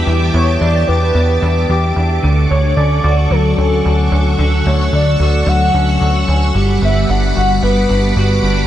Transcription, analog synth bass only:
\new Staff \with { instrumentName = "Analog synth bass" } { \clef bass \time 4/4 \key d \major \tempo 4 = 111 e,8 e,8 e,8 e,8 e,8 e,8 e,8 e,8 | d,8 d,8 d,8 d,8 d,8 d,8 d,8 d,8 | d,8 d,8 d,8 d,8 d,8 d,8 d,8 d,8 | g,,8 g,,8 g,,8 g,,8 g,,8 g,,8 g,,8 g,,8 | }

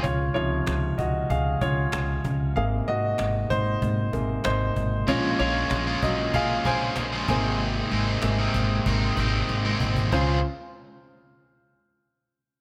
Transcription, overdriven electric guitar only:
\new Staff \with { instrumentName = "Overdriven electric guitar" } { \time 4/4 \key des \major \tempo 4 = 95 r1 | r1 | <bes, f aes des' f' bes'>8 <aes des' f' bes'>8. <aes des' f' bes'>8. <aes des' f' bes'>8 <aes des' f' bes'>8. <bes, f aes des' f' bes'>16 <aes, ees aes c' ees' bes'>8~ | <aes, ees aes c' ees' bes'>8 <aes c' ees' bes'>8. <aes c' ees' bes'>8. <aes c' ees' bes'>8 <aes c' ees' bes'>8. <aes, ees aes c' ees' bes'>8. |
<des aes c' f' aes'>8 r2. r8 | }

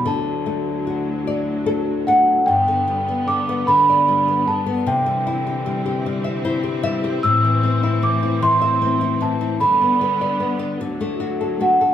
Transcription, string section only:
\new Staff \with { instrumentName = "String section" } { \clef bass \time 6/8 \key g \major \tempo 4. = 50 << { fis2. | b2. | c'2.~ | c'2. |
b4. fis4. | } \\ { <d, a,>2. | <g, d>2. | e2. | <a, e>2. |
<d g>4. <d, a,>4. | } >> }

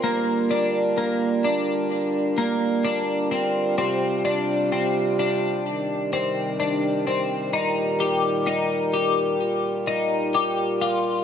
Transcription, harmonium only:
<<
  \new Staff \with { instrumentName = "Harmonium" } { \time 4/4 \key f \mixolydian \tempo 4 = 64 << { bes'1 | g'1~ | g'1 | } \\ { f'1~ | f'2 ees2~ | ees2 f'2 | } >> }
  \new Staff \with { instrumentName = "Harmonium" } { \clef bass \time 4/4 \key f \mixolydian << { g1~ | g1~ | g1 | } \\ { d1 | c1 | bes,1 | } >> }
>>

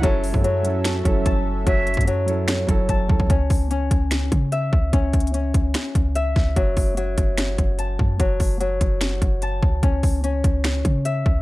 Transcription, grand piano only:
\new Staff \with { instrumentName = "Grand piano" } { \time 4/4 \key cis \minor \tempo 4 = 147 <fis cis' e' a'>8 r16 <fis cis' e' a'>8 r16 <fis cis' e' a'>8 r8 <fis cis' e' a'>4~ <fis cis' e' a'>16 r16 | r4. <fis cis' e' a'>8 r8 <fis cis' e' a'>8 r8 <fis cis' e' a'>16 r16 | r1 | r1 |
r1 | r1 | r1 | }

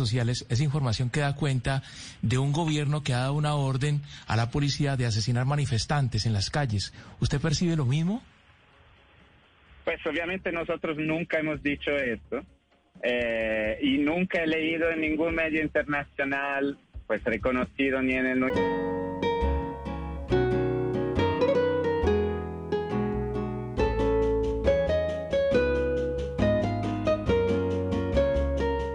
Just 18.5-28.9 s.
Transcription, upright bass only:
\new Staff \with { instrumentName = "Upright bass" } { \clef bass \time 4/4 \key fis \mixolydian \tempo 4 = 138 fis,,2 cis,8 cis,4. | b,,2 fis,8 fis,4. | e,2 b,,8 b,,4. | a,,2 e,8 e,4. |
cis,2 gis,,8 gis,,4. | fis,2 cis,8 cis,4. | }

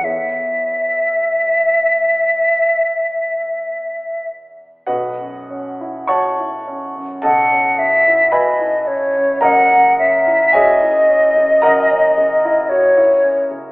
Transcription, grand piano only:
\new Staff \with { instrumentName = "Grand piano" } { \time 4/4 \key b \major \tempo 4 = 53 << { r1 | <fis' b' dis'' fis''>4 <cis'' fis'' a'' cis'''>4 <a' dis'' fis'' a''>4 <b' e'' gis'' b''>4 | <ais' dis'' fis'' ais''>4 <gis' cis'' e'' gis''>4 <ais' dis'' fis'' ais''>4. r8 | } \\ { <e, b e' gis' cis''>1 | b,,16 fis,16 cis'16 e'16 fis'16 e'16 cis'16 fis,16 b,,16 cis'16 fis,16 e'16 fis'16 e'16 cis'16 fis,16 | <fis,, fis,>16 cis16 cis'16 e'16 fis'16 e'16 cis'16 cis16 fis,16 cis'16 cis16 e'16 fis'16 e'16 cis'16 cis16 | } >> }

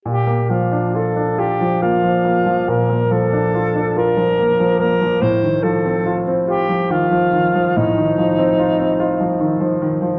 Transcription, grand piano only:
\new Staff \with { instrumentName = "Grand piano" } { \clef bass \time 12/8 \key bes \major \tempo 4. = 47 bes,16 bes16 f16 d'16 f'16 d'16 f'16 f16 bes16 f16 bes16 f16 bes,16 bes16 f16 d'16 f'16 d'16 f'16 f16 bes16 f16 bes16 f16 | a,16 ees16 f16 c'16 f'16 c'16 f'16 f16 ees16 f16 ees16 f16 a,16 ees16 f16 c'16 f'16 c'16 f'16 f16 ees16 f16 ees16 f16 | }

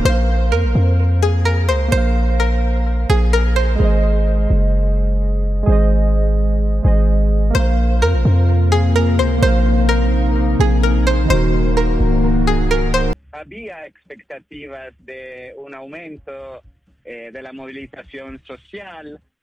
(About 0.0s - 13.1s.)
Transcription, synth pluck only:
\new Staff \with { instrumentName = "Synth pluck" } { \time 4/4 \key aes \mixolydian \tempo 4 = 128 c''4 bes'4 r8 aes'8 bes'8 c''8 | c''4 bes'4 r8 aes'8 bes'8 c''8 | r1 | r1 |
c''4 bes'4 r8 aes'8 bes'8 c''8 | c''4 bes'4 r8 aes'8 bes'8 c''8 | c''4 bes'4 r8 aes'8 bes'8 c''8 | }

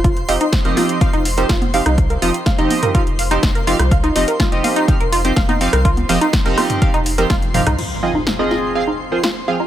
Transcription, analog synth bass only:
\new Staff \with { instrumentName = "Analog synth bass" } { \clef bass \time 4/4 \key c \phrygian \tempo 4 = 124 f,,8 f,,16 r8 f,,16 r8. f,,8. f,,8. c,16~ | c,8 f,,16 r8 f,,16 r8. f,,8. f,,8. c,16~ | c,8 f,,16 r8 f,,16 r8. f,,8. f,,8. c,16~ | c,8 f,,16 r8 f,,16 r8. f,,8. f,,8. c,16 |
r1 | }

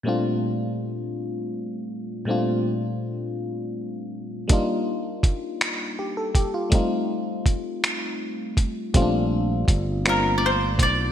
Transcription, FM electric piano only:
\new Staff \with { instrumentName = "FM electric piano" } { \time 6/8 \key bes \major \tempo 4. = 54 << { r2. | r2. | r2 g'16 a'16 g'16 f'16~ | f'16 r2 r8. |
r2. | } \\ { <bes, g a c' d' f'>2. | <bes, g a c' d' f'>2. | <g bes d' ees' f'>2. | <g a c' ees' f'>2. |
<g a c' des' d' f'>4 r8 <g bes c' d' f'>4 r8 | } >> }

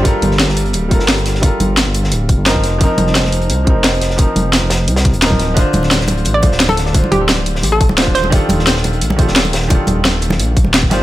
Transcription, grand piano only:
\new Staff \with { instrumentName = "Grand piano" } { \time 4/4 \key g \minor \tempo 4 = 174 <g f' a' bes'>2~ <g f' a' bes'>8 <g f' a' bes'>4. | <g f' a' bes'>2. <f c' ees' bes'>4 | <f c' ees' bes'>2~ <f c' ees' bes'>8 <f c' ees' bes'>4. | <f c' ees' bes'>2. <f c' ees' bes'>4 |
<d d' f' c''>2~ <d d' f' c''>8 <d d' f' c''>4. | <d d' f' c''>2. <d d' f' c''>4 | <ees d' f' g' a'>2~ <ees d' f' g' a'>8 <ees d' f' g' a'>4. | <ees d' f' g' a'>2. r8 <ees d' f' g' c''>8 | }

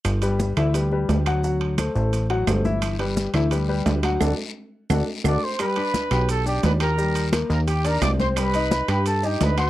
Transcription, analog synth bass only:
\new Staff \with { instrumentName = "Analog synth bass" } { \clef bass \time 4/4 \key g \major \tempo 4 = 173 g,,4. d,4. d,4~ | d,4. a,,4. g,,4~ | g,,4. d,4. d,4 | d,8 r4. d,8 r8 d,8 r8 |
r4. b,,4. ees,4~ | ees,4. ees,4. c,4~ | c,4. g,4. d,4 | }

